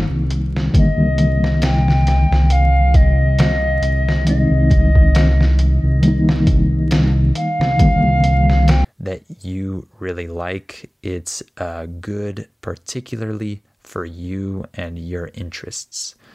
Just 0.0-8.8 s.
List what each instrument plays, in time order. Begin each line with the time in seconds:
Already playing: reed electric piano D#3 G3 A#3 D#4
0.10 detuned saw bass C2
0.30 closed hi-hat
0.56 snare
0.71 reed electric piano D#3 G3 A#3, kick, closed hi-hat
0.77 reed electric piano D3, flute D#5
0.98 detuned saw bass C2
1.18 closed hi-hat
1.44 snare
1.62 flute G5, snare, closed hi-hat
1.88 snare
2.07 snare, closed hi-hat
2.31 detuned saw bass C2, snare
2.50 flute F5, closed hi-hat
2.94 flute D#5, kick, closed hi-hat
3.39 snare, closed hi-hat
3.82 detuned saw bass C2, closed hi-hat
4.09 snare
4.24 reed electric piano D#3 G#3, flute D#5, closed hi-hat
4.29 reed electric piano C4 D#4
4.51 detuned saw bass C2
4.71 kick, closed hi-hat
4.95 kick
5.15 snare, closed hi-hat
5.41 snare
5.59 closed hi-hat
5.83 detuned saw bass C2
6.01 reed electric piano D#3 G3, closed hi-hat
6.05 reed electric piano A#3 D#4
6.29 snare
6.47 kick, closed hi-hat
6.91 snare, closed hi-hat
7.35 flute F5, closed hi-hat
7.60 detuned saw bass C2, snare
7.76 reed electric piano D#3 G3, kick, closed hi-hat
7.81 reed electric piano D3 A#3
8.03 detuned saw bass C2
8.24 closed hi-hat
8.50 snare
8.68 flute G5, snare, closed hi-hat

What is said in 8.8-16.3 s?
that you really like. It's uh, good, particularly for you and your interests.